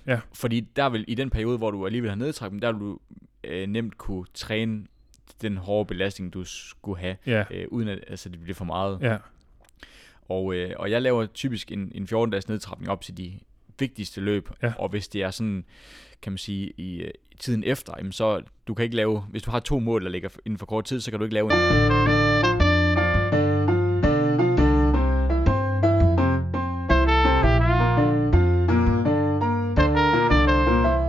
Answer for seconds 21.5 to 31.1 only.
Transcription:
Already playing: F2 D5
21.52 F3 F4 F5
21.70 A1 D3 D4 D5
21.89 C5
22.06 D3 D4 D5
22.42 F3 F4 C5 F5
22.60 F2 D4 D5 D6
22.96 F3 F4 D5 F5
23.14 G2
23.32 D3 D4 D5
23.68 F3 F4 F5
24.03 B2 D3 D4 D5
24.38 F3 F4 F5
24.57 C2 D3 D4 D5
24.93 C3 C4 C5
25.29 E3 E4 E5
25.46 G2 C4 C5 C6
25.82 E3 E4 E5
26.00 F2
26.17 C3 C4 C5
26.54 C4 C5 C6
26.89 C2 E3 E4 C5 E5
27.07 A4
27.24 C3 C4 C5
27.43 A#1 E3 E4 G4 E5
27.60 F4
27.79 A#2 A#3 A#4
27.97 D3 D4 D5
28.33 F2 F3 F4 F5
28.68 A#2 A#3 A#4
28.86 G2
29.05 D3 D4 D5
29.41 A#3 A#4 A#5
29.76 D2 D3 D4 C5 D5
29.95 A#4
30.13 A#2 A#3 A#4
30.30 C2 D3 D4 D5
30.47 C5
30.66 A#2 A#3 A#4
30.84 E3 E4 E5

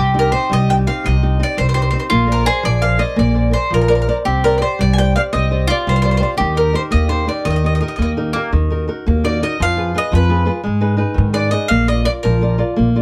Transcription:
Already playing: C2 C3 G4
0.14 C4 D#4 G4
0.19 A#4
0.32 C4 D#4 G4 C5
0.50 C2 G3 D#5
0.69 C4 D#4 G4 G5
0.87 C4 D#4 G4 F5
1.04 C2 C3 D#5
1.22 C4 D#4 G4
1.39 C4 D#4 G4 D5
1.57 C2 G3 C5
1.69 C5
1.74 C4 D#4 G4 C5
1.82 C5
1.91 C4 D#4 G4 C5
2.00 C5
2.10 A#1 A#3 F4
2.27 A#4 C5 D5
2.32 A#4
2.45 G#4 A#4 C5 D5
2.63 A#1 F3 D5
2.81 A#4 C5 D5 F5
2.98 A#4 C5 D5 D#5
3.16 A#1 A#3 D5
3.34 A#4 C5 D5
3.51 A#4 C5 D5
3.70 A#1 F3 A#4
3.81 A#4
3.88 A#4 C5 D5
3.95 A#4
4.02 A#4
4.08 A#4 C5 D5
4.25 C2 C4 G4
4.44 G4 A#4 C5 D5
4.58 G4 C5 D5
4.62 C5
4.79 C2 G3 D5
4.93 G#5
4.98 G4 C5 D5 G5
5.16 G4 C5 D5 F5
5.33 C2 C4 D#5
5.51 G4 C5 D5
5.67 F4 G4 C5 D5
5.87 C2 G3 C5
5.96 C5
6.02 G4 C5 D5
6.11 C5
6.17 G4 C5 D5
6.23 C5
6.37 D#2 D#3 G4
6.55 D#4 G4 A#4
6.73 D#4 G4 A#4 C5
6.91 D#2 A#3 D#5
7.08 D#4 G4 A#4 C5
7.27 D#4 G4 A#4 D5
7.45 D#2 D#3 D#5
7.50 D#5
7.56 D#5
7.64 D#4 G4 A#4 D#5
7.75 D#5
7.81 D#4 G4 A#4 D#5
7.88 D#5
7.96 D#2 A#3 D#5
8.02 D#5
8.17 D#4 G4 A#4
8.33 A#3 D#4 G4 A#4
8.53 D#2 D#3
8.70 D#4 F#4 A#4
8.88 D#4 F#4 A#4
9.06 D#2 A#3
9.24 D#4 F#4 A#4 D5
9.42 D#4 F#4 A#4 D#5
9.60 F2 F3 F5
9.77 F4 G#4 B4
9.94 F4 G#4 B4 D#5
10.12 F2 F3 B4
10.29 F4 G#4 B4
10.46 F4 G#4 B4
10.64 G#2 G#3
10.81 D#4 G#4 B4
10.97 D#4 G#4 B4
11.14 G#2 D#3
11.33 D#4 G#4 B4 D5
11.51 D#4 G#4 B4 D#5
11.68 A#1 A#3 F5
11.88 F4 A#4 D5 D#5
12.04 F4 A#4 D5
12.23 A#1 F3 A#4
12.41 F4 A#4 D5
12.58 F4 A#4 D5
12.76 A#1 A#3
12.96 F4 A#4 D5

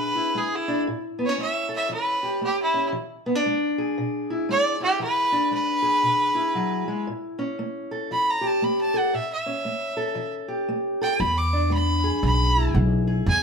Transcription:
Already playing: B2 D4 G#4 B4
0.15 E4
0.35 G#3 G#4
0.55 E4
0.68 D4
0.87 A2
1.19 B3
1.25 C#4 C#5
1.38 A3 E5
1.69 A4
1.76 E5
1.89 E3 B4
2.23 G4
2.41 A3 G4
2.62 E4
2.74 C#4
2.92 E3
3.26 B3
3.35 D4
3.46 G#3
3.78 G#4
3.98 B2
4.30 E4
4.49 G#3 D5
4.80 E4 G4
4.99 E3 B4
5.32 D4
5.51 G#3 B4
5.82 G#4
6.03 B2
6.35 E4
6.55 F#3
6.88 G#3
7.07 A2
7.39 C#4
7.59 A3
7.91 A4
8.11 E3 B5
8.30 A#5
8.41 G4
8.46 A5
8.62 A3 B5
8.81 A5
8.94 A4
8.98 F#5
9.13 A2 E5
9.33 E5
9.46 C#4
9.65 A3
9.97 A4
10.15 E3
10.48 G4
10.68 A3
11.01 A4 G5
11.20 E2 E3 B5
11.37 D6
11.53 D4
11.70 G#3 B5
12.04 G#4
12.23 B1 B2 B5
12.57 E4
12.75 B1 G#3
13.07 G#4
13.26 E2 E3 G#5

